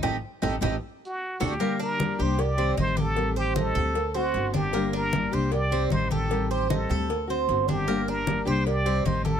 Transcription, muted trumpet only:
\new Staff \with { instrumentName = "Muted trumpet" } { \time 4/4 \key g \minor \tempo 4 = 153 r2 r8 fis'4 g'8~ | g'8 bes'4 c''8 d''4 c''8 a'8~ | a'8 g'8 a'4. fis'4 g'8~ | g'8 bes'4 c''8 d''4 c''8 a'8~ |
a'8 g'8 a'4. r4 g'8~ | g'8 bes'4 c''8 d''4 c''8 a'8 | }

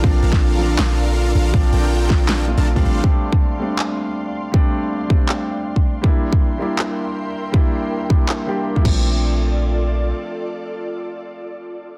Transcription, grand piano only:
\new Staff \with { instrumentName = "Grand piano" } { \time 4/4 \key bes \lydian \tempo 4 = 160 <f c' d'>4. <f c' d'>2~ <f c' d'>8 | <f c' d'>4. <f c' d'>4 <f a c' f'>8. <g a c' d'>8. | <g a c' d'>4. <g a c' d'>2~ <g a c' d'>8 | <g a c' d'>4. <g a c' d'>2~ <g a c' d'>8 |
<g bes d' e'>4. <g bes d' e'>2~ <g bes d' e'>8 | <g bes d' e'>4. <g bes d' e'>4 <g bes d' g'>8. <g bes d' e'>16 <f a c' d'>8~ | <f a c' d'>1~ | <f a c' d'>1 | }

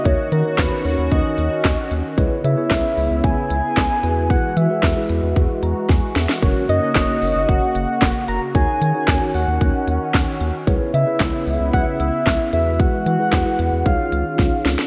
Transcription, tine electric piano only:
\new Staff \with { instrumentName = "Tine electric piano" } { \time 4/4 \key cis \dorian \tempo 4 = 113 << { r1 | r1 | r2 r8 ais''8 gis''8 e''8 | r1 |
r1 | r1 | r1 | } \\ { <dis' fis' ais' cis''>8. <dis' fis' ais' cis''>8 <dis' fis' ais' cis''>4.~ <dis' fis' ais' cis''>16 r4 | <e' gis' b' cis''>8 <e' gis' b' cis''>16 <e' gis' b' cis''>4.~ <e' gis' b' cis''>16 r4 <e' fis' gis' b'>8~ | <e' fis' gis' b'>8 r16 <e' fis' gis' b'>8 <e' fis' gis' b'>4.~ <e' fis' gis' b'>16 r4 | <cis' fis' ais' cis''>8 <cis' fis' ais' cis''>16 <cis' fis' ais' cis''>4.~ <cis' fis' ais' cis''>16 r4. |
<dis' fis' ais' cis''>8. <dis' fis' ais' cis''>8 <dis' fis' ais' cis''>4.~ <dis' fis' ais' cis''>16 r4 | <e' gis' b' cis''>8 <e' gis' b' dis''>16 <e' gis' b' cis''>4.~ <e' gis' b' cis''>16 r4 <e' fis' gis' b'>8~ | <e' fis' gis' b'>8 r16 <e' fis' gis' b'>8 <e' fis' gis' b'>8. <dis' eis' gis' cis''>4.~ <dis' eis' gis' cis''>16 r16 | } >> }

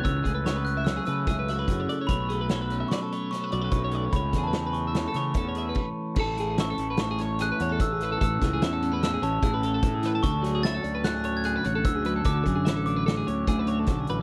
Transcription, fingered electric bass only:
\new Staff \with { instrumentName = "Fingered electric bass" } { \clef bass \time 5/4 \key a \major \tempo 4 = 148 cis,8 cis,2 cis8 cis,4 fis,8 r8 | b,,2 r4. b,,8 b,,4 | cis,8 e,2 cis8 e,4 r4 | a,,4. a,,2 e,8 a,,4 |
a,,8 cis,8 e,4. a,,8 a,,4 a,4 | d,4. d,2 a,,8 d,4 | d,8 fis,8 a,,4. d,8 d,4 b,,8 a,,8 | }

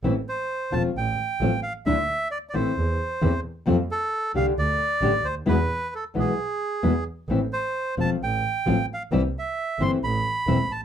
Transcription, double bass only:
\new Staff \with { instrumentName = "Double bass" } { \clef bass \time 4/4 \key a \minor \tempo 4 = 132 a,,8 r4 e,,8 a,,8 r8 a,,8 r8 | d,8 r4 a,,8 e,8 r8 e,8 r8 | f,8 r4 c,8 d,8 r8 a,,8 d,8 | e,8 r4 b,,8 r4 e,8 r8 |
a,,8 r4 e,,8 a,,8 r8 a,,8 r8 | c,8 r4 g,,8 a,,8 r8 e,,8 a,,8 | }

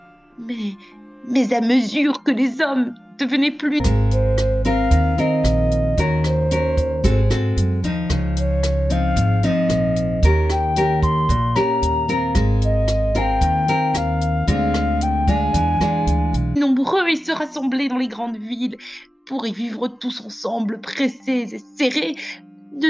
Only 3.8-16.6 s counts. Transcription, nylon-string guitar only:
\new Staff \with { instrumentName = "Nylon-string guitar" } { \time 4/4 \key aes \lydian \tempo 4 = 113 << { <c' f' bes'>4. <c' f' bes'>4 <c' f' bes'>4. | <des' ges' bes'>4 <des' ges' bes'>4 <c' ges' a'>8 <c' ges' a'>4 <f ees'>8~ | <f ees'>4. <f c' ees'>4 <f c' ees'>4. | <des' g' bes'>4 <des' g' bes'>4 r8 <des' g' bes'>4 <c' f' bes'>8~ |
<c' f' bes'>4. <c' f' bes'>4 <c' f' bes'>4. | <aes c' f'>4. <aes d' f'>4 <gis d' f'>4. | } \\ { aes2 ees2 | ees2 aes2 | des2 aes,2 | ees2 bes,2 |
aes2 ees2 | d2 e2 | } >> }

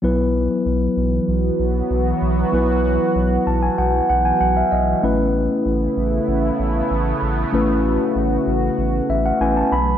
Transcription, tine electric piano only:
\new Staff \with { instrumentName = "Tine electric piano" } { \time 4/4 \key a \lydian \tempo 4 = 96 << { r1 | r4. a''16 gis''16 fis''8 fis''16 gis''16 fis''16 e''16 dis''8 | r1 | r2 r8 e''16 fis''16 gis''16 a''16 b''8 | } \\ { <fis b e' b'>1 | <fis b e' b'>1 | <a cis' e' b'>1 | <a cis' e' b'>2. <a cis' e' b'>8 r8 | } >> }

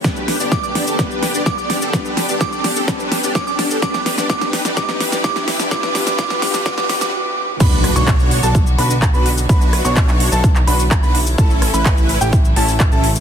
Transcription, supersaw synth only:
\new Staff \with { instrumentName = "Supersaw synth" } { \time 4/4 \key b \minor \tempo 4 = 127 <d' g' b'>8. <d' g' d''>4 <d' g' a'>16 <d' g' b'>8. <d' g' d''>4 <d' g' a'>16 | <d' g' b'>8. <d' g' d''>4 <d' g' a'>16 <d' g' b'>8. <d' g' d''>4 <d' g' a'>16 | <d' g' b'>8. <d' g' d''>16 <d' g' b'>8. <d' g' d''>16 <d' g' b'>8. <d' g' d''>16 <d' g' b'>8. <d' g' d''>16 | <d' g' b'>8 <d' g' b'>8 <d' g' b'>8 <d' g' b'>8 <d' g' b'>8 <d' g' b'>8 r4 |
<d' fis' b'>8. <d' fis' cis''>4 <d' fis' a'>16 r8 <d' fis' b'>16 r8 <d' fis' b'>16 r8 | <d' fis' b'>8. <d' fis' cis''>4 <d' fis' a'>16 r8 <d' fis' b'>16 r8 <d' fis' b'>16 r8 | <cis' e' a'>8. <cis' e' b'>4 <cis' e' g'>16 r8 <cis' e' a'>16 r8 <cis' e' a'>16 r8 | }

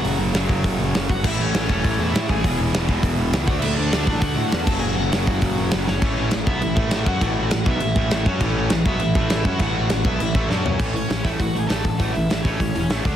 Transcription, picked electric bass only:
\new Staff \with { instrumentName = "Picked electric bass" } { \clef bass \time 4/4 \key fis \minor \tempo 4 = 201 fis,,8 fis,,8 fis,,8 fis,,8 fis,,8 fis,,8 fis,,8 fis,,8 | a,,8 a,,8 a,,8 e,,8 a,,8 e,8 a,8 a,,8 | e,,8 e,,8 e,,8 e,,8 e,,8 e,,8 cis,8 d,8 | d,8 d,8 d,8 a,,8 d,8 a,8 e,8 fis,,8 |
fis,,8 fis,,8 fis,,8 fis,,8 fis,,8 fis,,8 fis,,8 fis,,8 | \key a \major a,,4 a,,8 b,,8 a,,8 a,,4 fis,8 | a,,4 a,,8 b,,8 a,,8 a,,4 fis,8 | a,,4 a,,8 b,,8 a,,8 a,,4 fis,8 |
a,,4 a,,8 b,,8 a,,8 a,,8 fis,4 | a,,4 a,,8 a,,8 a,,8 a,,8 a,,4 | a,,8 a,,8 a,,8 a,,8 a,,8 e,,8 a,,8 d,8 | }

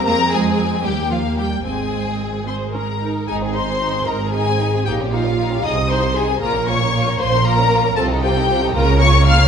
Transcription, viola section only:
\new Staff \with { instrumentName = "Viola section" } { \time 6/8 \key aes \major \tempo 4. = 77 << { <aes c'>4. bes4. | <aes c'>4. c''8 bes'4 | aes'8 c''4 bes'8 aes'4 | g'8 f'4 ees''8 c''8 aes'8 |
bes'8 des''4 c''8 bes'4 | a'8 g'4 bes'8 des''8 f''8 | } \\ { r2. | r4. c'8 des'8 ees'8 | r2. | r2. |
r2. | r2. | } >> }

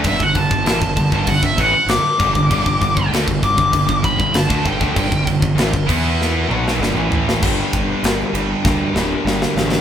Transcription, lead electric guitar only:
\new Staff \with { instrumentName = "Lead electric guitar" } { \time 4/4 \key g \lydian \tempo 4 = 98 e''16 fis''16 a''4. fis''16 e''16 fis''8 d'''4~ | d'''4 r8 d'''4 b''8 a''8 g''8~ | g''8 r2. r8 | r1 | }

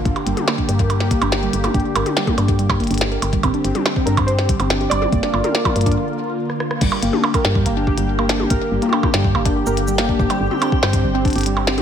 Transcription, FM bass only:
\new Staff \with { instrumentName = "FM bass" } { \clef bass \time 4/4 \key g \minor \tempo 4 = 142 g,,16 r16 g,,16 r8. g,4 g,,16 g,,8. g,,16 r16 | g,,16 r16 g,,16 r8. g,4 g,,16 g,,8. g,,16 r16 | g,,16 r16 g,,16 r8. g,4 g,,16 g,,8. g,,16 r16 | g,,16 r16 g,,16 r8. g,8 r2 |
g,,16 r16 g,,16 r8. g,8 g,,8. g,,4~ g,,16 | g,,16 r16 g,,16 r8. g,8 g,,8. g,,4~ g,,16 | g,,16 r16 g,,16 r8. g,8 g,,8. g,,4~ g,,16 | }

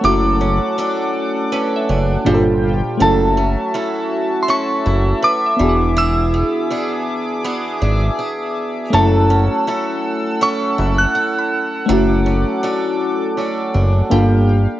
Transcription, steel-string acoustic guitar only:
\new Staff \with { instrumentName = "Steel-string acoustic guitar" } { \time 4/4 \key fis \minor \tempo 4 = 81 <fis a'>8 cis'8 <cis' d' a'>4 <cis' d' a'>8 d'8 g4 | <fis a'>8 cis'8 <cis' e' a'>4 <cis' e' a'>8 e'8 a'8 e8 | <e gis'>8 b8 <b d' gis'>4 <b d' gis'>8 d'8 gis'4 | <fis a'>8 cis'8 <cis' e' a'>4 <cis' e' a'>8 e'8 a'4 |
<fis a'>8 cis'8 <cis' d' a'>4 <cis' d' a'>8 d'8 g4 | }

